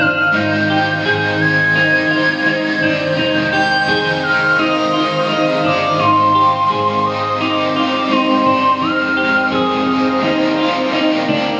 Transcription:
Already playing: D#3 C5 F5
0.00 G1 D4 F6
0.32 G#1 G#2 D#3 G3 C4 D#4 C5
0.36 G6
0.68 C4 D#4 G4 D#6
0.73 G3
0.92 G6
1.03 G#1 G#2 D#3 C4 D#4 G#4
1.38 C4 D#4 G#6
1.74 D#3 G3 C4 D#4 G#6
1.79 D#4
2.10 C4 D#4 F4
2.15 G3
2.45 G#2 D#3 G3 C4 D#4
2.80 G1 C4 D4 D#4 G6
2.85 G3
3.17 F1 F2 C3 D#3 G#3 D#4 C5 F5 C6
3.40 D#6
3.51 G#3 D#4 G4 G6
3.56 D#3
3.62 F6
3.87 F1 F2 C3 D#3 G#3 D#4 G#4
4.23 G#3 D#4 F6
4.28 D#3
4.57 C3 D#3 G#3 D#4 D#6
4.62 D#4
4.93 G#3 D#4 F4
4.99 D#3
5.29 F2 C3 D#3 G#3 D#4 D#6
5.33 D#4
5.64 G1 G#3 D4 D#4 D6
5.70 D#3
5.99 G#1 G#2 D#3 G3 C4 D#4 G5 C6
6.34 C4 D#4 G4
6.39 G3
6.70 G#1 G#2 D#3 C4 D#4 G#4
7.04 C4 D#4 D#6
7.39 D#3 G3 C4 D#4 D6
7.44 D#4
7.73 C4 D#4 F4 D6
7.78 G3
8.09 G#2 D#3 G3 C4 D#4 C6
8.45 G1 C4 D4 D#4
8.50 G3
8.81 F2 C3 D#3 G#3 D#4 F5 F6
9.16 G#3 D#4 G4
9.20 D#3
9.50 F2 C3 D#3 G#3 D#4 G#4
9.54 A#5 D#6
9.85 G#3 D#4
9.90 D#3
10.21 D#2 D#3 G3 A#3 D#4 A#4 D5 G5
10.26 D4
10.56 A#3 D4 F4
10.61 G3
10.92 D#3 G3 A#3 D#4 G5
10.96 D4
11.16 A#5
11.27 D2 A#3 D4
11.32 G3
11.41 C6

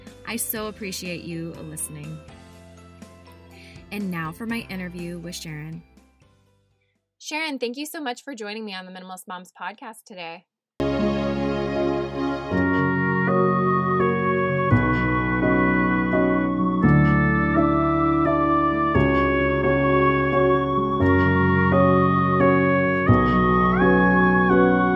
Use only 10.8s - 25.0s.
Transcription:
Already playing: C#2 C#3 G#3 C#4 F4 G#4 C#5 D#5
10.99 G#3 D#5
11.38 C#4 F4 G#4 D#5
11.75 F4 D#5 F5
12.14 C#4 F4 G#4 D#5
12.51 F#2 F#4 A#4 C#6
12.77 C#3
13.03 A#3
13.27 A#3 F#4 C#5 D#5
13.52 C#5
13.76 F#4
13.99 A#3 F#4 C#5
14.24 F#4
14.48 C#3
14.70 B1 B2 D#4 B4
14.95 F#3
15.18 C#4
15.42 C#4 F#4 B4 D#5
15.65 D#5
15.89 F#4
16.12 C#4 F#4 D#5
16.35 F#4
16.58 F#3
16.82 D2 D3 E4 A4 D6
17.06 A3
17.31 D4
17.55 D4 E4 E5
17.79 E5
18.02 E4
18.25 D4 E4 D5 E5
18.48 E4
18.72 A3
18.94 C#2 C#3 F#4 C#5 C#6
19.17 G#3
19.40 C#4
19.63 C#4 F#4 C#5
19.86 C#5
20.09 F#4
20.32 C#4 F#4 C#5
20.54 F#4
20.77 G#3
21.00 F#2 A#4
21.23 C#3
21.48 C#4
21.72 C#4 F#4 C#5 D#5
21.95 C#5
22.18 F#4
22.40 C#4 F#4 C#5
22.63 F#4
22.85 C#3
23.07 B1 B2 F#4 D#5 C#6
23.32 F#3
23.56 C#4
23.79 C#4 F#4 B4 G#5
24.04 B4
24.27 F#4
24.50 C#4 F#4 B4 F#5
24.73 F#4

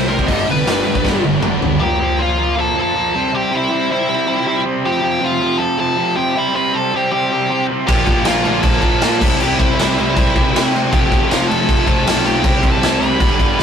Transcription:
Already playing: C2 E4
0.08 C3 G3 C4 A#4
0.19 kick
0.27 G1 G2 D3 G3 D#5, kick, open hi-hat
0.31 B3 D4
0.46 F1 G2 D3
0.51 B4
0.65 G1 G2 D3 G3, snare, open hi-hat
0.86 G2 D3
0.95 kick
1.04 G1 G2 D3 G3, kick, snare
1.24 G1 G2 D3, high tom
1.42 G1 G2 D3, mid tom
1.61 G1 G2 D3, floor tom
1.80 A#2 F3 A#3 G4 G5
1.99 A#2 F3 A#3
2.19 A#2 F3 A#3 F4 F5
2.38 A#2 F3 A#3
2.57 A#2 F3 A#3 A4 A5
2.75 A#2 F3 A#3 A4
2.82 A5
2.95 A#2 F3 A#3
3.15 C3 G3 C4
3.33 C3 G3 C4 G4 G5
3.52 C3 G3 C4 E4
3.57 E5
3.71 C3 G3 C4
3.90 C3 G3 C4 E4 E5
4.09 C3 G3 C4
4.27 C3 G3 C4
4.47 C3 G3 C4
4.64 C3 G3 C4
4.84 F2 C3 F3 G4 G5
5.02 F2 C3 F3
5.20 F2 C3 F3
5.24 F4 F5
5.40 F2 C3 F3
5.58 F2 C3 F3 A4 A5
5.78 F2 C3 F3 A4 A5
5.97 F2 C3 F3
6.16 F2 C3 F3 G4 G5
6.35 C3 G3 C4 E4 E5
6.55 C3 G3 C4 B4 B5
6.73 C3 G3 C4 A4 A5
6.93 C3 G3 C4 G4 G5
7.12 C3 G3 C4 G4 G5
7.31 C3 G3 C4
7.49 C3 G3 C4
7.69 C3 G3 C4
7.87 A#1 A#2 D3 F3 A#3 G4 G5, kick, crash
7.91 F4
8.05 A#1 A#2 F3 A#3 G4 G5, kick, crash
8.24 A#1 A#2 F3 A#3 F4 F5, snare, crash
8.44 A#1 A#2 F3 A#3, crash
8.62 A#1 A#2 F3 A#3 A4 A5, kick, crash
8.81 A#1 A#2 F3 A#3 F4 A4 A5, kick, crash
8.86 D3
9.01 A#2 D3 F3 A#3 F4, snare, crash
9.21 C2 C3 G3 C4 E4, kick, crash
9.40 C2 C3 G3 C4 G4 G5, crash
9.57 C2 C3 G3 E4 E5, kick, crash
9.62 C4
9.75 E4 E5
9.79 C2 C3 G3 C4, snare, crash
9.94 E4 E5
9.98 C2 C3 G3 C4, crash
10.17 C2 C3 G3 C4 E4, kick, crash
10.34 C2 C3 G3 C4 E4, kick, crash
10.55 C3 G3 C4, snare, crash
10.73 C3 G3 C4, crash
10.92 F1 F2 C3 F3 A3 C4 F4 G4 G5, kick, crash
11.11 F1 F2 C3 F3, kick, crash
11.29 F1 F2 C3 F3 F4 F5, snare, crash
11.47 F1 F2 C3 F3 A4 A5
11.51 crash
11.67 F1 F2 C3 F3, kick, crash
11.85 F1 F2 C3 F3 A3 C4 F4, kick, crash
11.96 A4 A5
12.05 B1 F2 C3 F3 A3 C4 F4, snare, crash
12.25 F2 C3 F3 G4 G5, crash
12.44 C2 C3 G3 C4 E4, kick, crash
12.62 C2 C3 G3 C4, kick, crash
12.72 A4 A5
12.81 C2 C3 G3 C4, snare, crash
12.99 C2 C3 G3 C4 B4 B5
13.03 crash
13.18 G1 G2 D3 G3 B3, kick, crash
13.23 D4
13.39 G1 G2 D3 G3, kick, crash
13.58 A1 G2 D3 G3, snare

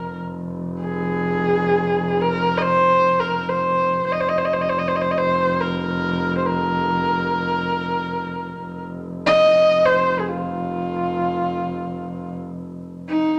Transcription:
Already playing: F1 A#4
0.81 G#4
2.22 A#4
2.58 D#5
2.62 C5
3.20 A#4
3.48 C5
4.05 F1 C5
4.12 D#5
4.21 C5
4.29 D#5
4.38 C5
4.45 D#5
4.53 C5
4.61 D#5
4.69 C5
4.79 D#5
4.88 C5
4.96 D#5
5.01 C5
5.11 D#5
5.18 C5
5.60 A#4
6.38 C5
6.46 A#4
8.58 F1
9.26 D#5
9.85 C5
10.19 G#4
10.29 F4
13.09 D#4

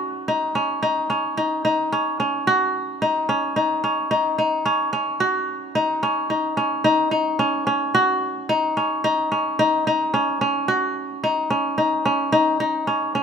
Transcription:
Already playing: C#4 D#4 F#4
0.28 D#4
0.55 C#4
0.82 D#4
1.10 C#4
1.37 D#4
1.65 D#4
1.92 C#4
2.20 C#4
2.47 F#4
3.02 D#4
3.29 C#4
3.56 D#4
3.84 C#4
4.11 D#4
4.38 D#4
4.65 C#4
4.93 C#4
5.20 F#4
5.75 D#4
6.03 C#4
6.30 D#4
6.57 C#4
6.84 D#4
7.11 D#4
7.39 C#4
7.67 C#4
7.95 F#4
8.49 D#4
8.77 C#4
9.04 D#4
9.32 C#4
9.59 D#4
9.87 D#4
10.14 C#4
10.41 C#4
10.68 F#4
11.24 D#4
11.50 C#4
11.78 D#4
12.05 C#4
12.32 D#4
12.60 D#4
12.87 C#4
13.15 C#4

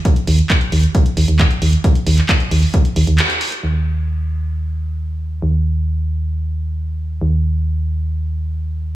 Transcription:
0.05 kick, closed hi-hat
0.16 closed hi-hat
0.27 D#2, open hi-hat
0.39 closed hi-hat
0.50 kick, clap, closed hi-hat
0.61 closed hi-hat
0.72 D#2, open hi-hat
0.83 closed hi-hat
0.95 kick, closed hi-hat
1.06 closed hi-hat
1.17 D#2, open hi-hat
1.28 D#2, closed hi-hat
1.39 kick, clap, closed hi-hat
1.51 closed hi-hat
1.62 D#2, open hi-hat
1.73 closed hi-hat
1.84 kick, closed hi-hat
1.95 closed hi-hat
2.07 D#2, open hi-hat
2.18 clap, closed hi-hat
2.29 kick, clap, closed hi-hat
2.40 closed hi-hat
2.51 D#2, open hi-hat
2.63 open hi-hat
2.74 kick, closed hi-hat
2.85 closed hi-hat
2.96 D#2, open hi-hat
3.07 D#2, closed hi-hat
3.19 clap, closed hi-hat
3.30 closed hi-hat
3.41 open hi-hat
3.52 closed hi-hat
3.63 D#2, crash
5.42 D#2
7.21 D#2

